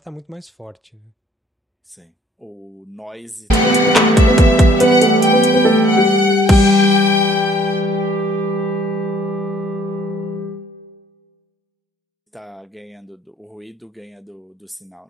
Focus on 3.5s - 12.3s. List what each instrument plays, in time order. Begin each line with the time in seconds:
Already playing: woodwind section E3 G3 G4, felt piano A3 A4, downlifter
3.53 violin section F#5, closed hi-hat
3.64 felt piano B3 B4
3.74 closed hi-hat
3.85 felt piano B3 B4
3.96 felt piano A3 A4, clap, closed hi-hat
4.17 violin section E5, kick, closed hi-hat
4.28 felt piano B3 B4
4.38 kick, closed hi-hat
4.59 kick, closed hi-hat
4.80 felt piano B3 B4, violin section F#5, closed hi-hat
5.02 felt piano A3 A4, closed hi-hat
5.22 violin section G5, closed hi-hat
5.33 felt piano B3 B4
5.44 closed hi-hat
5.54 felt piano B3 B4
5.65 felt piano A3 A4
5.86 violin section F#5
5.96 felt piano G3 G4
6.49 woodwind section E3 G3 G4, felt piano G3, violin section G5, kick, crash